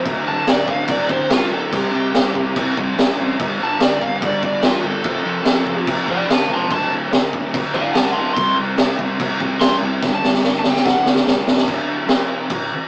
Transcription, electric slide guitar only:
0, 0, Header, 1, 2, 480
1, 0, Start_track
1, 0, Tempo, 415225
1, 62, Time_signature, 4, 2, 24, 8
1, 14887, End_track
2, 0, Start_track
2, 0, Title_t, "Electric slide guitar"
2, 0, Program_c, 0, 29
2, 324, Note_on_c, 0, 81, 102
2, 547, Note_off_c, 0, 81, 0
2, 571, Note_on_c, 0, 74, 94
2, 776, Note_on_c, 0, 77, 91
2, 791, Note_off_c, 0, 74, 0
2, 1013, Note_off_c, 0, 77, 0
2, 1041, Note_on_c, 0, 74, 91
2, 1266, Note_off_c, 0, 74, 0
2, 1288, Note_on_c, 0, 72, 98
2, 1510, Note_off_c, 0, 72, 0
2, 1524, Note_on_c, 0, 65, 85
2, 1748, Note_off_c, 0, 65, 0
2, 1776, Note_on_c, 0, 69, 97
2, 1994, Note_off_c, 0, 69, 0
2, 2028, Note_on_c, 0, 67, 107
2, 2939, Note_off_c, 0, 67, 0
2, 4203, Note_on_c, 0, 81, 94
2, 4408, Note_off_c, 0, 81, 0
2, 4428, Note_on_c, 0, 74, 100
2, 4640, Note_off_c, 0, 74, 0
2, 4647, Note_on_c, 0, 77, 92
2, 4869, Note_off_c, 0, 77, 0
2, 4919, Note_on_c, 0, 74, 92
2, 5126, Note_off_c, 0, 74, 0
2, 5147, Note_on_c, 0, 74, 93
2, 5359, Note_off_c, 0, 74, 0
2, 5367, Note_on_c, 0, 65, 92
2, 5589, Note_off_c, 0, 65, 0
2, 5616, Note_on_c, 0, 69, 108
2, 5834, Note_off_c, 0, 69, 0
2, 5850, Note_on_c, 0, 69, 114
2, 6768, Note_off_c, 0, 69, 0
2, 7056, Note_on_c, 0, 74, 85
2, 7063, Note_on_c, 0, 79, 96
2, 7276, Note_off_c, 0, 79, 0
2, 7279, Note_off_c, 0, 74, 0
2, 7301, Note_on_c, 0, 77, 87
2, 7314, Note_on_c, 0, 81, 92
2, 7506, Note_off_c, 0, 77, 0
2, 7522, Note_off_c, 0, 81, 0
2, 7560, Note_on_c, 0, 81, 96
2, 7567, Note_on_c, 0, 84, 101
2, 7757, Note_off_c, 0, 81, 0
2, 7767, Note_off_c, 0, 84, 0
2, 7787, Note_on_c, 0, 81, 112
2, 7998, Note_off_c, 0, 81, 0
2, 8946, Note_on_c, 0, 74, 96
2, 8967, Note_on_c, 0, 77, 103
2, 9166, Note_off_c, 0, 74, 0
2, 9170, Note_on_c, 0, 78, 80
2, 9171, Note_off_c, 0, 77, 0
2, 9175, Note_on_c, 0, 81, 89
2, 9386, Note_off_c, 0, 81, 0
2, 9395, Note_on_c, 0, 84, 101
2, 9397, Note_off_c, 0, 78, 0
2, 9403, Note_on_c, 0, 81, 94
2, 9632, Note_off_c, 0, 81, 0
2, 9640, Note_off_c, 0, 84, 0
2, 9655, Note_on_c, 0, 84, 119
2, 9890, Note_off_c, 0, 84, 0
2, 11104, Note_on_c, 0, 84, 109
2, 11256, Note_off_c, 0, 84, 0
2, 11728, Note_on_c, 0, 81, 113
2, 11888, Note_off_c, 0, 81, 0
2, 12244, Note_on_c, 0, 81, 102
2, 12371, Note_off_c, 0, 81, 0
2, 12376, Note_on_c, 0, 79, 90
2, 12532, Note_off_c, 0, 79, 0
2, 12537, Note_on_c, 0, 78, 101
2, 12771, Note_off_c, 0, 78, 0
2, 14887, End_track
0, 0, End_of_file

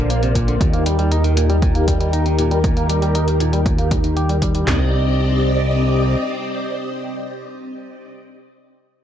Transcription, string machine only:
0, 0, Header, 1, 2, 480
1, 0, Start_track
1, 0, Key_signature, -3, "minor"
1, 0, Tempo, 508475
1, 572, Time_signature, 4, 2, 24, 8
1, 8524, End_track
2, 0, Start_track
2, 0, Title_t, "String machine"
2, 0, Program_c, 0, 50
2, 0, Note_on_c, 0, 58, 81
2, 0, Note_on_c, 0, 70, 74
2, 0, Note_on_c, 0, 72, 74
2, 0, Note_on_c, 0, 74, 74
2, 534, Note_off_c, 0, 70, 0
2, 534, Note_off_c, 0, 72, 0
2, 534, Note_off_c, 0, 74, 0
2, 535, Note_off_c, 0, 58, 0
2, 571, Note_on_c, 0, 63, 82
2, 571, Note_on_c, 0, 67, 72
2, 572, Note_on_c, 0, 70, 89
2, 4374, Note_off_c, 0, 63, 0
2, 4374, Note_off_c, 0, 67, 0
2, 4374, Note_off_c, 0, 70, 0
2, 4411, Note_on_c, 0, 60, 80
2, 4411, Note_on_c, 0, 67, 70
2, 4411, Note_on_c, 0, 74, 73
2, 4412, Note_on_c, 0, 75, 89
2, 7640, Note_off_c, 0, 60, 0
2, 7640, Note_off_c, 0, 67, 0
2, 7640, Note_off_c, 0, 74, 0
2, 7640, Note_off_c, 0, 75, 0
2, 8524, End_track
0, 0, End_of_file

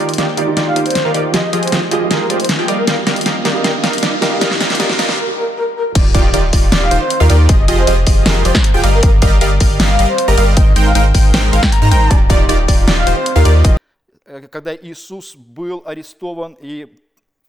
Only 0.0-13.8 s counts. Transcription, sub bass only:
0, 0, Header, 1, 2, 480
1, 0, Start_track
1, 0, Tempo, 384615
1, 1670, Time_signature, 4, 2, 24, 8
1, 17187, End_track
2, 0, Start_track
2, 0, Title_t, "Sub bass"
2, 0, Program_c, 0, 38
2, 0, Note_on_c, 0, 27, 94
2, 205, Note_off_c, 0, 27, 0
2, 946, Note_on_c, 0, 27, 96
2, 1030, Note_off_c, 0, 27, 0
2, 1308, Note_on_c, 0, 27, 92
2, 1405, Note_off_c, 0, 27, 0
2, 1426, Note_on_c, 0, 39, 96
2, 1644, Note_off_c, 0, 39, 0
2, 1906, Note_on_c, 0, 29, 95
2, 2124, Note_off_c, 0, 29, 0
2, 2145, Note_on_c, 0, 29, 91
2, 2364, Note_off_c, 0, 29, 0
2, 3349, Note_on_c, 0, 31, 93
2, 3565, Note_off_c, 0, 31, 0
2, 5027, Note_on_c, 0, 43, 98
2, 5245, Note_off_c, 0, 43, 0
2, 7430, Note_on_c, 0, 27, 94
2, 7646, Note_off_c, 0, 27, 0
2, 7669, Note_on_c, 0, 27, 101
2, 7885, Note_off_c, 0, 27, 0
2, 7909, Note_on_c, 0, 27, 91
2, 8125, Note_off_c, 0, 27, 0
2, 8150, Note_on_c, 0, 27, 106
2, 8366, Note_off_c, 0, 27, 0
2, 8389, Note_on_c, 0, 27, 93
2, 8605, Note_off_c, 0, 27, 0
2, 8630, Note_on_c, 0, 27, 99
2, 8712, Note_off_c, 0, 27, 0
2, 8992, Note_on_c, 0, 39, 96
2, 9087, Note_off_c, 0, 39, 0
2, 9113, Note_on_c, 0, 39, 101
2, 9327, Note_off_c, 0, 39, 0
2, 9349, Note_on_c, 0, 29, 98
2, 9565, Note_off_c, 0, 29, 0
2, 9589, Note_on_c, 0, 29, 99
2, 9806, Note_off_c, 0, 29, 0
2, 9831, Note_on_c, 0, 29, 96
2, 10047, Note_off_c, 0, 29, 0
2, 10069, Note_on_c, 0, 29, 102
2, 10285, Note_off_c, 0, 29, 0
2, 10309, Note_on_c, 0, 29, 94
2, 10525, Note_off_c, 0, 29, 0
2, 10547, Note_on_c, 0, 29, 101
2, 10630, Note_off_c, 0, 29, 0
2, 10906, Note_on_c, 0, 29, 97
2, 11004, Note_off_c, 0, 29, 0
2, 11026, Note_on_c, 0, 31, 99
2, 11244, Note_off_c, 0, 31, 0
2, 11270, Note_on_c, 0, 31, 95
2, 11486, Note_off_c, 0, 31, 0
2, 11508, Note_on_c, 0, 31, 102
2, 11725, Note_off_c, 0, 31, 0
2, 11750, Note_on_c, 0, 31, 93
2, 11966, Note_off_c, 0, 31, 0
2, 11989, Note_on_c, 0, 31, 106
2, 12205, Note_off_c, 0, 31, 0
2, 12228, Note_on_c, 0, 31, 92
2, 12445, Note_off_c, 0, 31, 0
2, 12467, Note_on_c, 0, 31, 99
2, 12550, Note_off_c, 0, 31, 0
2, 12829, Note_on_c, 0, 31, 94
2, 12925, Note_off_c, 0, 31, 0
2, 12947, Note_on_c, 0, 31, 100
2, 13189, Note_on_c, 0, 32, 97
2, 13207, Note_off_c, 0, 31, 0
2, 13405, Note_off_c, 0, 32, 0
2, 13429, Note_on_c, 0, 32, 97
2, 13645, Note_off_c, 0, 32, 0
2, 13665, Note_on_c, 0, 32, 95
2, 13884, Note_off_c, 0, 32, 0
2, 13910, Note_on_c, 0, 32, 106
2, 14126, Note_off_c, 0, 32, 0
2, 14145, Note_on_c, 0, 32, 95
2, 14363, Note_off_c, 0, 32, 0
2, 14385, Note_on_c, 0, 32, 100
2, 14470, Note_off_c, 0, 32, 0
2, 14745, Note_on_c, 0, 44, 97
2, 14866, Note_on_c, 0, 32, 98
2, 14885, Note_off_c, 0, 44, 0
2, 15084, Note_off_c, 0, 32, 0
2, 15109, Note_on_c, 0, 27, 93
2, 15325, Note_off_c, 0, 27, 0
2, 15349, Note_on_c, 0, 27, 97
2, 15565, Note_off_c, 0, 27, 0
2, 15587, Note_on_c, 0, 27, 94
2, 15804, Note_off_c, 0, 27, 0
2, 15829, Note_on_c, 0, 27, 106
2, 16045, Note_off_c, 0, 27, 0
2, 16066, Note_on_c, 0, 27, 100
2, 16284, Note_off_c, 0, 27, 0
2, 16310, Note_on_c, 0, 27, 97
2, 16392, Note_off_c, 0, 27, 0
2, 16669, Note_on_c, 0, 39, 98
2, 16765, Note_off_c, 0, 39, 0
2, 16788, Note_on_c, 0, 39, 100
2, 17005, Note_off_c, 0, 39, 0
2, 17030, Note_on_c, 0, 29, 97
2, 17187, Note_off_c, 0, 29, 0
2, 17187, End_track
0, 0, End_of_file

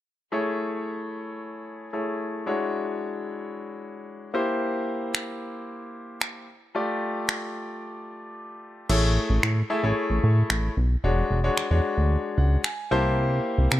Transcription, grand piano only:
0, 0, Header, 1, 2, 480
1, 0, Start_track
1, 0, Tempo, 535714
1, 290, Time_signature, 4, 2, 24, 8
1, 12356, End_track
2, 0, Start_track
2, 0, Title_t, "Grand piano"
2, 0, Program_c, 0, 0
2, 285, Note_on_c, 0, 57, 70
2, 289, Note_on_c, 0, 64, 62
2, 291, Note_on_c, 0, 68, 61
2, 294, Note_on_c, 0, 73, 76
2, 1699, Note_off_c, 0, 57, 0
2, 1701, Note_off_c, 0, 64, 0
2, 1702, Note_off_c, 0, 68, 0
2, 1704, Note_off_c, 0, 73, 0
2, 1729, Note_on_c, 0, 57, 54
2, 1731, Note_on_c, 0, 64, 47
2, 1733, Note_on_c, 0, 68, 46
2, 1734, Note_on_c, 0, 73, 56
2, 2199, Note_off_c, 0, 64, 0
2, 2202, Note_off_c, 0, 73, 0
2, 2207, Note_on_c, 0, 56, 69
2, 2210, Note_off_c, 0, 57, 0
2, 2210, Note_on_c, 0, 62, 62
2, 2212, Note_off_c, 0, 68, 0
2, 2212, Note_on_c, 0, 64, 61
2, 2214, Note_on_c, 0, 66, 61
2, 2216, Note_on_c, 0, 73, 75
2, 3855, Note_off_c, 0, 56, 0
2, 3857, Note_off_c, 0, 62, 0
2, 3858, Note_off_c, 0, 64, 0
2, 3859, Note_off_c, 0, 66, 0
2, 3860, Note_off_c, 0, 73, 0
2, 3886, Note_on_c, 0, 58, 73
2, 3888, Note_on_c, 0, 64, 68
2, 3892, Note_on_c, 0, 67, 66
2, 3894, Note_on_c, 0, 72, 80
2, 5772, Note_off_c, 0, 58, 0
2, 5773, Note_off_c, 0, 64, 0
2, 5776, Note_off_c, 0, 67, 0
2, 5777, Note_off_c, 0, 72, 0
2, 6045, Note_on_c, 0, 57, 71
2, 6049, Note_on_c, 0, 65, 62
2, 6051, Note_on_c, 0, 67, 64
2, 6054, Note_on_c, 0, 74, 77
2, 7932, Note_off_c, 0, 57, 0
2, 7934, Note_off_c, 0, 65, 0
2, 7935, Note_off_c, 0, 67, 0
2, 7937, Note_off_c, 0, 74, 0
2, 7968, Note_on_c, 0, 57, 78
2, 7969, Note_on_c, 0, 64, 73
2, 7971, Note_on_c, 0, 68, 73
2, 7972, Note_on_c, 0, 73, 89
2, 8558, Note_off_c, 0, 57, 0
2, 8559, Note_off_c, 0, 64, 0
2, 8560, Note_off_c, 0, 68, 0
2, 8560, Note_off_c, 0, 73, 0
2, 8690, Note_on_c, 0, 57, 87
2, 8692, Note_on_c, 0, 64, 74
2, 8692, Note_on_c, 0, 68, 77
2, 8694, Note_on_c, 0, 76, 94
2, 8788, Note_off_c, 0, 57, 0
2, 8789, Note_off_c, 0, 64, 0
2, 8790, Note_off_c, 0, 68, 0
2, 8791, Note_off_c, 0, 76, 0
2, 8810, Note_on_c, 0, 57, 81
2, 8811, Note_on_c, 0, 64, 76
2, 8813, Note_on_c, 0, 68, 77
2, 8815, Note_on_c, 0, 73, 90
2, 9596, Note_off_c, 0, 57, 0
2, 9596, Note_off_c, 0, 64, 0
2, 9597, Note_off_c, 0, 68, 0
2, 9598, Note_off_c, 0, 73, 0
2, 9890, Note_on_c, 0, 56, 77
2, 9892, Note_on_c, 0, 62, 76
2, 9892, Note_on_c, 0, 66, 73
2, 9895, Note_on_c, 0, 73, 89
2, 10185, Note_off_c, 0, 56, 0
2, 10186, Note_off_c, 0, 62, 0
2, 10186, Note_off_c, 0, 66, 0
2, 10187, Note_off_c, 0, 73, 0
2, 10248, Note_on_c, 0, 56, 84
2, 10250, Note_on_c, 0, 62, 75
2, 10251, Note_on_c, 0, 66, 75
2, 10252, Note_on_c, 0, 73, 91
2, 10446, Note_off_c, 0, 56, 0
2, 10447, Note_off_c, 0, 62, 0
2, 10447, Note_off_c, 0, 66, 0
2, 10448, Note_off_c, 0, 73, 0
2, 10488, Note_on_c, 0, 56, 78
2, 10490, Note_on_c, 0, 62, 73
2, 10492, Note_on_c, 0, 66, 72
2, 10493, Note_on_c, 0, 73, 86
2, 11091, Note_on_c, 0, 78, 67
2, 11275, Note_off_c, 0, 56, 0
2, 11275, Note_off_c, 0, 62, 0
2, 11277, Note_off_c, 0, 66, 0
2, 11277, Note_off_c, 0, 73, 0
2, 11314, Note_off_c, 0, 78, 0
2, 11330, Note_on_c, 0, 80, 68
2, 11554, Note_off_c, 0, 80, 0
2, 11568, Note_on_c, 0, 58, 92
2, 11570, Note_on_c, 0, 64, 81
2, 11571, Note_on_c, 0, 67, 81
2, 11571, Note_on_c, 0, 81, 74
2, 11573, Note_on_c, 0, 72, 102
2, 11794, Note_off_c, 0, 81, 0
2, 12355, Note_off_c, 0, 58, 0
2, 12355, Note_off_c, 0, 64, 0
2, 12356, Note_off_c, 0, 67, 0
2, 12356, Note_off_c, 0, 72, 0
2, 12356, End_track
0, 0, End_of_file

